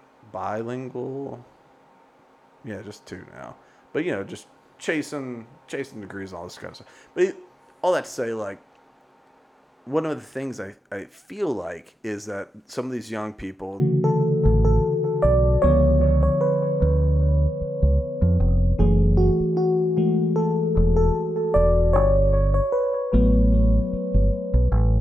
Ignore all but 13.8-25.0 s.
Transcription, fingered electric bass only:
14.45 A1
15.24 B1
15.64 C#2
16.82 D2
17.61 muted fingered electric bass stroke
17.82 C#2
18.22 F2
18.40 F1
18.80 F#1
19.40 muted fingered electric bass stroke
20.77 E1
21.56 E1
21.95 G1
23.14 A1
23.93 muted fingered electric bass stroke
24.14 G1
24.54 B1
24.72 A1

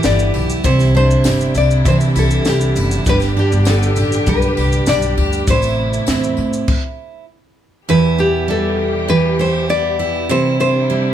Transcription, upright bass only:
0.04 G1
0.34 B1
0.65 C2
1.25 G1
1.55 C2
1.85 C3
2.15 C2
2.46 C2
2.76 F#1
3.06 G1
3.52 G1
3.97 A1
4.27 B1
4.57 C2
4.87 B1
5.17 D2
5.48 A1
6.08 E2
6.38 A2

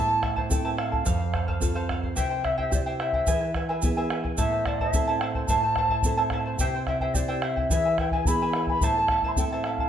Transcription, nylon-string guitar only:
Already playing: A2
0.50 C4 E4 A4
1.05 F2
1.60 C4 F4 A4
2.16 C3
2.71 C4 E4 G4
3.27 E3
3.82 B3 E4 G#4
4.38 A2
4.93 C4 E4 A4
5.49 A2
6.04 C4 E4 A4
6.60 C3
7.15 C4 E4 G4
7.70 E3
8.26 B3 E4 G#4
8.82 A2
9.36 C4 E4 A4

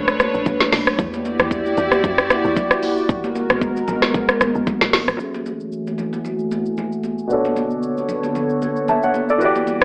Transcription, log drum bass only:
Already playing: C#2
0.34 A1
0.46 B1
0.72 B1
0.99 E2
1.40 E2
1.78 E2
2.04 F#2
2.45 E2
3.09 G#1
3.50 G#1
3.88 G#1
4.14 A1
4.41 G#1
4.55 A1
4.81 A1
4.93 G#1
5.08 G#1

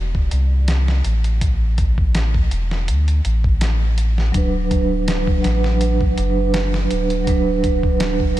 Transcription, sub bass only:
Already playing: E1
0.32 C2
1.05 A1
2.52 E1
2.89 D2
3.25 A1
4.35 D1
5.45 A1
6.18 F#1
6.91 D1

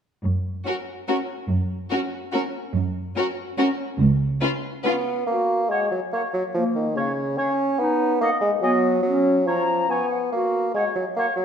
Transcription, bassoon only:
4.84 B3
5.27 A#3
5.70 G#3
5.91 F#3
6.13 A#3
6.34 F#3
6.54 F3
6.75 D#3
6.95 C#3
7.37 C#4
7.79 B3
8.21 A#3
8.41 G#3
8.62 F#3
9.02 F#3
9.47 F3
9.89 B3
10.32 A#3
10.74 G#3
10.95 F#3
11.16 A#3
11.36 F#3

